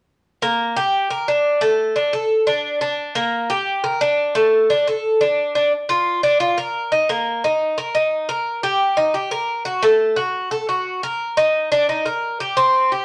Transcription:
0, 0, Header, 1, 2, 480
1, 0, Start_track
1, 0, Tempo, 342466
1, 345, Time_signature, 4, 2, 24, 8
1, 18282, End_track
2, 0, Start_track
2, 0, Title_t, "Cuban tres"
2, 0, Program_c, 0, 25
2, 592, Note_on_c, 0, 58, 73
2, 1054, Note_off_c, 0, 58, 0
2, 1072, Note_on_c, 0, 67, 70
2, 1534, Note_off_c, 0, 67, 0
2, 1548, Note_on_c, 0, 70, 61
2, 1779, Note_off_c, 0, 70, 0
2, 1795, Note_on_c, 0, 62, 61
2, 2256, Note_off_c, 0, 62, 0
2, 2259, Note_on_c, 0, 57, 73
2, 2727, Note_off_c, 0, 57, 0
2, 2744, Note_on_c, 0, 62, 58
2, 2977, Note_off_c, 0, 62, 0
2, 2987, Note_on_c, 0, 69, 66
2, 3451, Note_off_c, 0, 69, 0
2, 3459, Note_on_c, 0, 62, 64
2, 3923, Note_off_c, 0, 62, 0
2, 3940, Note_on_c, 0, 62, 67
2, 4407, Note_off_c, 0, 62, 0
2, 4419, Note_on_c, 0, 58, 73
2, 4886, Note_off_c, 0, 58, 0
2, 4903, Note_on_c, 0, 67, 73
2, 5367, Note_off_c, 0, 67, 0
2, 5378, Note_on_c, 0, 70, 65
2, 5612, Note_off_c, 0, 70, 0
2, 5619, Note_on_c, 0, 62, 69
2, 6085, Note_off_c, 0, 62, 0
2, 6097, Note_on_c, 0, 57, 79
2, 6564, Note_off_c, 0, 57, 0
2, 6587, Note_on_c, 0, 62, 62
2, 6815, Note_off_c, 0, 62, 0
2, 6832, Note_on_c, 0, 69, 61
2, 7291, Note_off_c, 0, 69, 0
2, 7300, Note_on_c, 0, 62, 61
2, 7764, Note_off_c, 0, 62, 0
2, 7782, Note_on_c, 0, 62, 63
2, 8012, Note_off_c, 0, 62, 0
2, 8257, Note_on_c, 0, 65, 69
2, 8722, Note_off_c, 0, 65, 0
2, 8735, Note_on_c, 0, 62, 68
2, 8966, Note_off_c, 0, 62, 0
2, 8971, Note_on_c, 0, 65, 65
2, 9206, Note_off_c, 0, 65, 0
2, 9217, Note_on_c, 0, 70, 67
2, 9681, Note_off_c, 0, 70, 0
2, 9696, Note_on_c, 0, 63, 60
2, 9928, Note_off_c, 0, 63, 0
2, 9943, Note_on_c, 0, 58, 77
2, 10404, Note_off_c, 0, 58, 0
2, 10431, Note_on_c, 0, 63, 63
2, 10888, Note_off_c, 0, 63, 0
2, 10900, Note_on_c, 0, 70, 65
2, 11130, Note_off_c, 0, 70, 0
2, 11137, Note_on_c, 0, 63, 66
2, 11601, Note_off_c, 0, 63, 0
2, 11617, Note_on_c, 0, 70, 66
2, 12081, Note_off_c, 0, 70, 0
2, 12099, Note_on_c, 0, 67, 72
2, 12562, Note_off_c, 0, 67, 0
2, 12571, Note_on_c, 0, 63, 69
2, 12805, Note_off_c, 0, 63, 0
2, 12813, Note_on_c, 0, 67, 59
2, 13046, Note_off_c, 0, 67, 0
2, 13052, Note_on_c, 0, 70, 70
2, 13519, Note_off_c, 0, 70, 0
2, 13528, Note_on_c, 0, 66, 69
2, 13764, Note_off_c, 0, 66, 0
2, 13772, Note_on_c, 0, 57, 86
2, 14239, Note_off_c, 0, 57, 0
2, 14246, Note_on_c, 0, 66, 66
2, 14716, Note_off_c, 0, 66, 0
2, 14734, Note_on_c, 0, 69, 63
2, 14968, Note_off_c, 0, 69, 0
2, 14978, Note_on_c, 0, 66, 58
2, 15443, Note_off_c, 0, 66, 0
2, 15463, Note_on_c, 0, 70, 68
2, 15926, Note_off_c, 0, 70, 0
2, 15939, Note_on_c, 0, 63, 76
2, 16404, Note_off_c, 0, 63, 0
2, 16422, Note_on_c, 0, 62, 76
2, 16653, Note_off_c, 0, 62, 0
2, 16666, Note_on_c, 0, 63, 57
2, 16896, Note_off_c, 0, 63, 0
2, 16897, Note_on_c, 0, 70, 57
2, 17364, Note_off_c, 0, 70, 0
2, 17384, Note_on_c, 0, 67, 65
2, 17614, Note_on_c, 0, 60, 75
2, 17615, Note_off_c, 0, 67, 0
2, 18083, Note_off_c, 0, 60, 0
2, 18107, Note_on_c, 0, 67, 54
2, 18282, Note_off_c, 0, 67, 0
2, 18282, End_track
0, 0, End_of_file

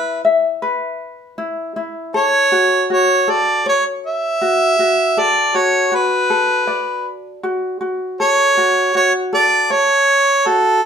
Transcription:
0, 0, Header, 1, 3, 480
1, 0, Start_track
1, 0, Key_signature, 3, "minor"
1, 0, Tempo, 757576
1, 1351, Time_signature, 4, 2, 24, 8
1, 6877, End_track
2, 0, Start_track
2, 0, Title_t, "Harmonica"
2, 0, Program_c, 0, 22
2, 0, Note_on_c, 0, 71, 68
2, 134, Note_off_c, 0, 71, 0
2, 1365, Note_on_c, 0, 73, 90
2, 1813, Note_off_c, 0, 73, 0
2, 1848, Note_on_c, 0, 73, 87
2, 2091, Note_on_c, 0, 74, 87
2, 2101, Note_off_c, 0, 73, 0
2, 2322, Note_off_c, 0, 74, 0
2, 2335, Note_on_c, 0, 73, 74
2, 2436, Note_off_c, 0, 73, 0
2, 2576, Note_on_c, 0, 76, 98
2, 3289, Note_on_c, 0, 74, 89
2, 3298, Note_off_c, 0, 76, 0
2, 3526, Note_on_c, 0, 73, 77
2, 3535, Note_off_c, 0, 74, 0
2, 3768, Note_on_c, 0, 71, 70
2, 3778, Note_off_c, 0, 73, 0
2, 4480, Note_off_c, 0, 71, 0
2, 5200, Note_on_c, 0, 73, 97
2, 5650, Note_off_c, 0, 73, 0
2, 5681, Note_on_c, 0, 73, 79
2, 5782, Note_off_c, 0, 73, 0
2, 5919, Note_on_c, 0, 74, 92
2, 6156, Note_on_c, 0, 73, 97
2, 6166, Note_off_c, 0, 74, 0
2, 6634, Note_on_c, 0, 69, 78
2, 6643, Note_off_c, 0, 73, 0
2, 6877, Note_off_c, 0, 69, 0
2, 6877, End_track
3, 0, Start_track
3, 0, Title_t, "Ukulele"
3, 0, Program_c, 1, 24
3, 0, Note_on_c, 1, 64, 54
3, 0, Note_on_c, 1, 71, 73
3, 0, Note_on_c, 1, 76, 61
3, 154, Note_off_c, 1, 76, 0
3, 156, Note_on_c, 1, 76, 57
3, 387, Note_off_c, 1, 71, 0
3, 394, Note_on_c, 1, 71, 61
3, 874, Note_off_c, 1, 64, 0
3, 874, Note_on_c, 1, 64, 59
3, 1114, Note_off_c, 1, 64, 0
3, 1116, Note_on_c, 1, 64, 51
3, 1353, Note_off_c, 1, 71, 0
3, 1357, Note_on_c, 1, 69, 68
3, 1596, Note_on_c, 1, 66, 49
3, 1615, Note_off_c, 1, 64, 0
3, 1615, Note_off_c, 1, 76, 0
3, 1838, Note_off_c, 1, 66, 0
3, 1838, Note_on_c, 1, 66, 50
3, 2076, Note_off_c, 1, 69, 0
3, 2076, Note_on_c, 1, 69, 60
3, 2317, Note_off_c, 1, 69, 0
3, 2319, Note_on_c, 1, 73, 69
3, 2794, Note_off_c, 1, 66, 0
3, 2797, Note_on_c, 1, 66, 64
3, 3034, Note_off_c, 1, 66, 0
3, 3036, Note_on_c, 1, 66, 50
3, 3275, Note_off_c, 1, 73, 0
3, 3277, Note_on_c, 1, 69, 66
3, 3511, Note_off_c, 1, 66, 0
3, 3514, Note_on_c, 1, 66, 53
3, 3750, Note_off_c, 1, 66, 0
3, 3750, Note_on_c, 1, 66, 54
3, 3992, Note_off_c, 1, 69, 0
3, 3992, Note_on_c, 1, 69, 62
3, 4226, Note_off_c, 1, 69, 0
3, 4228, Note_on_c, 1, 74, 62
3, 4708, Note_off_c, 1, 66, 0
3, 4710, Note_on_c, 1, 66, 55
3, 4944, Note_off_c, 1, 66, 0
3, 4946, Note_on_c, 1, 66, 45
3, 5190, Note_off_c, 1, 74, 0
3, 5195, Note_on_c, 1, 69, 59
3, 5432, Note_off_c, 1, 66, 0
3, 5432, Note_on_c, 1, 66, 52
3, 5663, Note_off_c, 1, 66, 0
3, 5671, Note_on_c, 1, 66, 55
3, 5902, Note_off_c, 1, 69, 0
3, 5910, Note_on_c, 1, 69, 62
3, 6148, Note_on_c, 1, 73, 68
3, 6621, Note_off_c, 1, 66, 0
3, 6628, Note_on_c, 1, 66, 62
3, 6865, Note_off_c, 1, 66, 0
3, 6877, Note_off_c, 1, 69, 0
3, 6877, Note_off_c, 1, 73, 0
3, 6877, End_track
0, 0, End_of_file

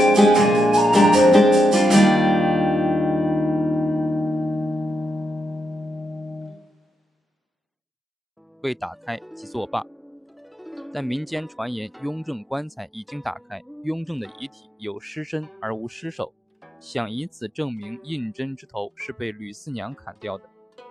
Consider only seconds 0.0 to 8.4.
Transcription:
0, 0, Header, 1, 5, 480
1, 0, Start_track
1, 0, Key_signature, -3, "major"
1, 0, Tempo, 390625
1, 429, Time_signature, 4, 2, 24, 8
1, 10280, End_track
2, 0, Start_track
2, 0, Title_t, "Flute"
2, 0, Program_c, 0, 73
2, 0, Note_on_c, 0, 79, 76
2, 201, Note_off_c, 0, 79, 0
2, 209, Note_on_c, 0, 80, 65
2, 954, Note_on_c, 0, 82, 64
2, 972, Note_off_c, 0, 80, 0
2, 1411, Note_off_c, 0, 82, 0
2, 10280, End_track
3, 0, Start_track
3, 0, Title_t, "Nylon-string guitar"
3, 0, Program_c, 1, 24
3, 0, Note_on_c, 1, 41, 52
3, 0, Note_on_c, 1, 56, 53
3, 0, Note_on_c, 1, 62, 58
3, 0, Note_on_c, 1, 67, 58
3, 163, Note_off_c, 1, 56, 0
3, 167, Note_off_c, 1, 62, 0
3, 170, Note_off_c, 1, 67, 0
3, 210, Note_on_c, 1, 56, 58
3, 217, Note_on_c, 1, 62, 49
3, 225, Note_on_c, 1, 67, 64
3, 402, Note_off_c, 1, 56, 0
3, 402, Note_off_c, 1, 62, 0
3, 408, Note_off_c, 1, 67, 0
3, 414, Note_off_c, 1, 41, 0
3, 440, Note_on_c, 1, 56, 47
3, 446, Note_on_c, 1, 46, 45
3, 454, Note_on_c, 1, 62, 45
3, 1116, Note_off_c, 1, 56, 0
3, 1122, Note_off_c, 1, 62, 0
3, 1160, Note_on_c, 1, 56, 57
3, 1166, Note_on_c, 1, 62, 57
3, 1174, Note_on_c, 1, 67, 49
3, 1372, Note_off_c, 1, 46, 0
3, 1403, Note_on_c, 1, 41, 48
3, 1596, Note_off_c, 1, 56, 0
3, 1597, Note_off_c, 1, 62, 0
3, 1602, Note_off_c, 1, 67, 0
3, 1639, Note_on_c, 1, 56, 52
3, 1644, Note_on_c, 1, 62, 52
3, 1646, Note_on_c, 1, 67, 55
3, 2075, Note_off_c, 1, 56, 0
3, 2077, Note_off_c, 1, 62, 0
3, 2079, Note_off_c, 1, 67, 0
3, 2121, Note_on_c, 1, 55, 48
3, 2128, Note_on_c, 1, 62, 51
3, 2135, Note_on_c, 1, 65, 58
3, 2331, Note_off_c, 1, 41, 0
3, 2342, Note_on_c, 1, 51, 52
3, 2354, Note_off_c, 1, 55, 0
3, 2369, Note_on_c, 1, 55, 50
3, 2379, Note_off_c, 1, 62, 0
3, 2394, Note_on_c, 1, 62, 54
3, 2405, Note_off_c, 1, 65, 0
3, 2420, Note_on_c, 1, 65, 54
3, 7922, Note_off_c, 1, 51, 0
3, 7949, Note_off_c, 1, 55, 0
3, 7974, Note_off_c, 1, 62, 0
3, 8001, Note_off_c, 1, 65, 0
3, 10280, End_track
4, 0, Start_track
4, 0, Title_t, "Upright bass"
4, 0, Program_c, 2, 32
4, 0, Note_on_c, 2, 41, 69
4, 382, Note_off_c, 2, 41, 0
4, 435, Note_on_c, 2, 34, 96
4, 1102, Note_off_c, 2, 34, 0
4, 1146, Note_on_c, 2, 41, 79
4, 1370, Note_off_c, 2, 41, 0
4, 1388, Note_on_c, 2, 41, 61
4, 1611, Note_off_c, 2, 41, 0
4, 1621, Note_on_c, 2, 41, 62
4, 2295, Note_off_c, 2, 41, 0
4, 2333, Note_on_c, 2, 39, 91
4, 7865, Note_off_c, 2, 39, 0
4, 10280, End_track
5, 0, Start_track
5, 0, Title_t, "Drums"
5, 186, Note_on_c, 9, 82, 53
5, 309, Note_off_c, 9, 82, 0
5, 427, Note_on_c, 9, 82, 50
5, 550, Note_off_c, 9, 82, 0
5, 672, Note_on_c, 9, 82, 21
5, 795, Note_off_c, 9, 82, 0
5, 905, Note_on_c, 9, 82, 41
5, 1028, Note_off_c, 9, 82, 0
5, 1147, Note_on_c, 9, 82, 49
5, 1270, Note_off_c, 9, 82, 0
5, 1390, Note_on_c, 9, 82, 53
5, 1513, Note_off_c, 9, 82, 0
5, 1633, Note_on_c, 9, 82, 23
5, 1756, Note_off_c, 9, 82, 0
5, 1874, Note_on_c, 9, 82, 46
5, 1997, Note_off_c, 9, 82, 0
5, 2113, Note_on_c, 9, 82, 52
5, 2236, Note_off_c, 9, 82, 0
5, 2345, Note_on_c, 9, 82, 75
5, 2468, Note_off_c, 9, 82, 0
5, 10280, End_track
0, 0, End_of_file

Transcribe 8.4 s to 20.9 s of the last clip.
未打开即作罢。但民间传言雍正棺材已经打开，雍正的遗体有尸身而无尸首，想以此证明胤禛之头是被吕四娘砍掉的。